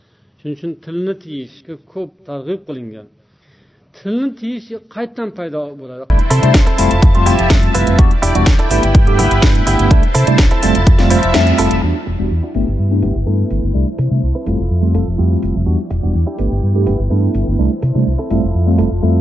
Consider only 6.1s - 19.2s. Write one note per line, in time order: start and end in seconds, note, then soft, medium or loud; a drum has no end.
6.10 6.76 E4 medium
6.10 6.78 C5 medium
6.10 7.97 A5 loud
6.19 closed hi-hat soft
6.30 6.39 C3 medium
6.30 6.43 C4 medium
6.30 6.43 E4 loud
6.30 6.43 A4 loud
6.30 open hi-hat loud
6.42 6.50 C3 loud
6.42 6.53 G3 medium
6.42 6.54 A3 medium
6.42 6.54 D4 medium
6.42 6.54 E4 medium
6.42 closed hi-hat medium
6.54 6.63 C2 medium
6.54 kick loud
6.54 snare loud
6.54 closed hi-hat soft
6.66 6.78 C4 medium
6.66 6.77 E4 medium
6.66 6.78 A4 medium
6.66 closed hi-hat soft
6.78 6.87 F1 medium
6.78 7.97 F3 medium
6.78 6.90 G3 medium
6.78 6.90 A3 medium
6.78 6.90 C4 medium
6.78 7.17 E4 medium
6.78 6.90 E4 medium
6.78 7.17 F4 medium
6.78 7.17 A4 loud
6.78 7.97 E5 medium
6.78 open hi-hat loud
6.91 6.98 F1 medium
6.91 closed hi-hat medium
7.02 7.28 F2 medium
7.02 kick loud
7.02 closed hi-hat medium
7.14 7.32 G3 medium
7.14 7.33 A3 medium
7.14 7.33 C4 medium
7.14 7.33 F4 loud
7.14 closed hi-hat soft
7.26 7.35 F1 loud
7.26 7.50 E4 loud
7.26 7.50 F4 medium
7.26 7.51 G4 loud
7.26 open hi-hat loud
7.39 7.47 F1 medium
7.39 closed hi-hat soft
7.50 7.66 F2 medium
7.50 7.95 G3 medium
7.50 7.96 A3 medium
7.50 7.96 C4 medium
7.50 7.96 E5 medium
7.50 kick loud
7.50 snare loud
7.50 closed hi-hat medium
7.63 closed hi-hat soft
7.74 7.83 F1 loud
7.74 7.98 E4 medium
7.74 7.98 F4 medium
7.74 7.99 B4 medium
7.74 open hi-hat loud
7.87 7.94 F1 loud
7.87 closed hi-hat medium
7.98 8.07 E2 medium
7.98 8.10 G3 medium
7.98 8.10 B3 medium
7.98 8.10 D4 medium
7.98 10.60 E4 medium
7.98 8.10 F#4 loud
7.98 8.70 D5 medium
7.98 9.89 G5 loud
7.98 kick loud
7.98 closed hi-hat medium
8.11 closed hi-hat soft
8.22 8.31 E1 medium
8.22 8.35 D4 loud
8.22 8.35 E4 loud
8.22 8.35 G4 loud
8.22 open hi-hat loud
8.34 8.43 E1 loud
8.34 8.46 G3 medium
8.34 8.46 B3 medium
8.34 8.46 D4 medium
8.34 8.46 F#4 medium
8.34 closed hi-hat medium
8.46 8.55 E2 medium
8.46 muted clean electric guitar stroke soft
8.46 kick loud
8.46 snare loud
8.46 closed hi-hat medium
8.59 8.71 D4 medium
8.59 8.70 E4 medium
8.59 8.70 A4 loud
8.59 closed hi-hat soft
8.70 8.79 G1 medium
8.70 8.82 A3 medium
8.70 8.82 B3 medium
8.70 9.09 B3 medium
8.70 8.82 D4 medium
8.70 9.09 E4 medium
8.70 8.82 E4 medium
8.70 9.09 G4 loud
8.70 9.89 B4 medium
8.70 open hi-hat loud
8.83 8.90 G1 medium
8.83 closed hi-hat medium
8.95 9.20 G2 medium
8.95 kick loud
8.95 closed hi-hat medium
9.06 9.24 A3 medium
9.06 9.25 B3 medium
9.06 9.25 D4 medium
9.06 9.25 G4 medium
9.06 closed hi-hat soft
9.19 9.27 G1 loud
9.19 9.43 B3 loud
9.19 9.43 E4 loud
9.19 9.43 G4 loud
9.19 open hi-hat loud
9.31 9.39 G1 medium
9.31 closed hi-hat medium
9.42 9.59 G2 medium
9.42 9.88 A3 medium
9.42 9.88 B3 medium
9.42 9.88 D4 medium
9.42 9.88 E4 medium
9.42 kick loud
9.42 snare loud
9.42 closed hi-hat medium
9.55 closed hi-hat soft
9.67 9.75 G1 loud
9.67 9.91 B3 medium
9.67 9.91 E4 medium
9.67 9.91 G4 medium
9.67 open hi-hat loud
9.79 9.87 G1 loud
9.79 closed hi-hat medium
9.90 9.99 C2 loud
9.90 10.02 G3 medium
9.90 10.02 A3 medium
9.90 10.02 D4 medium
9.90 10.02 E4 loud
9.90 10.62 C5 medium
9.90 11.81 A5 loud
9.90 kick loud
9.90 closed hi-hat medium
10.03 closed hi-hat soft
10.14 10.23 C3 medium
10.14 10.27 C4 loud
10.14 10.27 E4 loud
10.14 10.27 A4 loud
10.14 open hi-hat loud
10.27 10.35 C3 loud
10.27 10.38 G3 medium
10.27 10.38 A3 medium
10.27 10.38 D4 medium
10.27 10.38 E4 medium
10.27 closed hi-hat medium
10.38 10.47 C2 medium
10.38 kick loud
10.38 snare loud
10.38 closed hi-hat medium
10.51 10.63 C4 medium
10.51 10.61 E4 medium
10.51 10.62 A4 medium
10.51 closed hi-hat soft
10.62 10.71 F1 medium
10.62 11.81 F3 medium
10.62 10.74 G3 medium
10.62 10.74 A3 medium
10.62 10.74 C4 medium
10.62 11.01 E4 medium
10.62 10.74 E4 medium
10.62 11.01 F4 medium
10.62 11.01 A4 loud
10.62 11.81 E5 medium
10.62 open hi-hat loud
10.75 10.83 F1 medium
10.75 closed hi-hat medium
10.87 11.12 F2 medium
10.87 kick loud
10.87 closed hi-hat medium
10.98 11.17 G3 medium
10.98 11.17 A3 medium
10.98 11.17 C4 medium
10.98 11.17 F4 medium
10.98 snare soft
10.98 closed hi-hat soft
11.10 11.19 F1 loud
11.10 11.35 E4 loud
11.10 11.35 F4 medium
11.10 11.35 C5 loud
11.10 open hi-hat loud
11.23 11.31 F1 medium
11.23 closed hi-hat medium
11.34 11.51 F2 medium
11.34 11.80 G3 medium
11.34 11.80 A3 medium
11.34 11.80 C4 medium
11.34 11.80 E5 medium
11.34 snare loud
11.34 closed hi-hat medium
11.47 closed hi-hat soft
11.58 11.67 F1 medium
11.58 11.83 E4 medium
11.58 11.83 F4 medium
11.58 11.83 A4 medium
11.58 open hi-hat loud
11.71 11.79 F1 medium
11.71 closed hi-hat medium
11.82 11.91 E2 medium
11.82 11.94 G3 medium
11.82 11.94 B3 medium
11.82 11.94 D4 medium
11.82 13.73 E4 medium
11.82 11.94 F#4 medium
11.82 12.54 D5 medium
11.82 13.73 G5 medium
12.06 12.15 E1 medium
12.06 muted clean electric guitar stroke loud
12.06 open hi-hat medium
12.19 12.27 E1 medium
12.19 12.30 G3 medium
12.19 12.30 B3 medium
12.19 12.30 D4 medium
12.19 12.30 F#4 medium
12.19 muted clean electric guitar stroke soft
12.31 12.39 E2 medium
12.43 12.55 D4 medium
12.43 12.54 E4 medium
12.43 12.54 F#4 medium
12.54 12.63 G1 medium
12.54 12.66 A3 medium
12.54 12.66 B3 medium
12.54 12.93 B3 medium
12.54 12.66 D4 medium
12.54 12.93 E4 medium
12.54 12.66 E4 medium
12.54 12.93 G4 medium
12.54 13.73 B4 medium
12.54 open hi-hat loud
12.67 12.75 G1 medium
12.79 13.04 G2 medium
12.90 13.08 A3 medium
12.90 13.09 B3 medium
12.90 13.09 D4 medium
12.90 13.09 G4 medium
13.02 13.11 G1 loud
13.02 13.15 B3 loud
13.02 13.15 E4 medium
13.02 13.15 G4 loud
13.02 open hi-hat loud
13.15 13.23 G1 medium
13.26 13.42 G2 medium
13.26 13.72 A3 medium
13.26 13.63 B3 medium
13.26 13.72 B3 medium
13.26 13.72 D4 medium
13.26 13.63 E4 medium
13.26 13.72 E4 medium
13.26 13.63 A4 medium
13.50 13.59 G1 loud
13.50 open hi-hat medium
13.63 13.70 G1 medium
13.74 13.83 C2 medium
13.74 13.86 G3 medium
13.74 13.86 A3 medium
13.74 13.86 D4 medium
13.74 14.46 E4 medium
13.74 13.86 E4 medium
13.74 14.46 C5 medium
13.74 15.65 A5 medium
13.98 14.07 C3 medium
13.98 muted clean electric guitar stroke loud
13.98 open hi-hat loud
14.10 14.19 C3 medium
14.10 14.21 G3 medium
14.10 14.22 A3 medium
14.10 14.22 D4 medium
14.10 14.22 E4 medium
14.10 muted clean electric guitar stroke soft
14.23 14.31 C2 medium
14.35 14.47 C4 medium
14.35 14.45 E4 medium
14.35 14.46 B4 medium
14.46 14.55 F1 medium
14.46 15.65 F3 medium
14.46 14.58 G3 medium
14.46 14.58 A3 medium
14.46 14.58 C4 medium
14.46 14.85 E4 medium
14.46 14.58 E4 medium
14.46 14.85 F4 medium
14.46 14.85 A4 medium
14.46 15.65 E5 medium
14.46 open hi-hat loud
14.59 14.67 F1 medium
14.71 14.96 F2 medium
14.82 15.00 G3 medium
14.82 15.00 A3 medium
14.82 15.00 C4 medium
14.82 15.00 F4 medium
14.94 15.03 F1 loud
14.94 15.07 E4 medium
14.94 15.07 F4 medium
14.94 15.07 A4 loud
14.94 open hi-hat loud
15.07 15.15 F1 medium
15.18 15.35 F2 medium
15.18 15.63 G3 medium
15.18 15.63 A3 medium
15.18 15.64 C4 medium
15.18 15.55 E4 medium
15.18 15.55 F4 medium
15.18 15.55 G4 medium
15.18 15.64 E5 medium
15.43 15.51 F1 loud
15.43 open hi-hat loud
15.55 15.63 F1 medium
15.66 15.75 E2 medium
15.66 15.78 G3 medium
15.66 15.78 B3 medium
15.66 15.78 D4 medium
15.66 18.28 E4 medium
15.66 15.78 F#4 loud
15.66 16.38 D5 medium
15.66 17.57 G5 loud
15.90 15.99 E1 medium
15.90 muted clean electric guitar stroke loud
15.90 open hi-hat loud
16.02 16.11 E1 medium
16.02 16.13 G3 medium
16.02 16.14 B3 medium
16.02 16.14 D4 medium
16.02 16.14 F#4 medium
16.02 muted clean electric guitar stroke soft
16.15 16.23 E2 medium
16.27 16.38 D4 medium
16.27 16.37 E4 medium
16.27 16.37 G4 medium
16.38 16.47 G1 medium
16.38 16.50 A3 medium
16.38 16.50 B3 medium
16.38 16.77 B3 medium
16.38 16.50 D4 medium
16.38 16.77 E4 medium
16.38 16.50 E4 medium
16.38 16.77 G4 loud
16.38 17.57 B4 medium
16.38 open hi-hat loud
16.51 16.59 G1 medium
16.63 16.88 G2 medium
16.75 16.92 A3 medium
16.75 16.93 B3 medium
16.75 16.93 D4 medium
16.75 16.93 G4 medium
16.86 16.95 G1 medium
16.86 16.99 B3 loud
16.86 16.99 E4 medium
16.86 16.99 G4 loud
16.86 open hi-hat loud
16.99 17.07 G1 medium
17.10 17.26 G2 medium
17.10 17.56 A3 medium
17.10 17.47 B3 medium
17.10 17.56 B3 medium
17.10 17.56 D4 medium
17.10 17.47 E4 medium
17.10 17.56 E4 medium
17.10 17.47 A4 medium
17.34 17.43 G1 medium
17.34 open hi-hat loud
17.47 17.54 G1 loud
17.58 17.67 C2 medium
17.58 17.70 G3 medium
17.58 17.70 A3 medium
17.58 17.70 D4 medium
17.58 17.70 E4 medium
17.58 18.30 C5 medium
17.58 18.29 A5 medium
17.82 17.91 C3 medium
17.82 muted clean electric guitar stroke loud
17.82 open hi-hat loud
17.94 18.02 C3 medium
17.94 18.06 G3 medium
17.94 18.06 A3 medium
17.94 18.06 D4 medium
17.94 18.06 E4 medium
17.94 muted clean electric guitar stroke soft
18.06 18.15 C2 medium
18.19 18.30 C4 medium
18.19 18.29 E4 medium
18.19 18.29 A4 medium
18.30 18.39 F1 medium
18.30 19.21 F3 medium
18.30 18.42 G3 medium
18.30 18.42 A3 medium
18.30 18.42 C4 medium
18.30 18.69 E4 medium
18.30 18.42 E4 medium
18.30 18.69 F4 medium
18.30 18.69 A4 medium
18.30 19.21 E5 medium
18.30 19.21 A5 medium
18.30 open hi-hat loud
18.43 18.50 F1 medium
18.54 18.80 F2 medium
18.66 18.84 G3 medium
18.66 18.85 A3 medium
18.66 18.85 C4 medium
18.66 18.85 F4 medium
18.78 18.87 F1 medium
18.78 18.91 E4 loud
18.78 18.91 F4 medium
18.78 18.91 A4 loud
18.78 open hi-hat loud
18.91 18.98 F1 medium
19.02 19.18 F2 medium
19.02 19.21 G3 medium
19.02 19.21 A3 medium
19.02 19.21 C4 medium
19.02 19.21 E4 medium
19.02 19.21 F4 medium
19.02 19.21 A4 medium
19.02 19.21 E5 medium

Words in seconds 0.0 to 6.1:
Shuning uchun tilni tiyishga ko'p targ'ib qilingan. Tilni tiyish qayerdan paydo bo'ladi?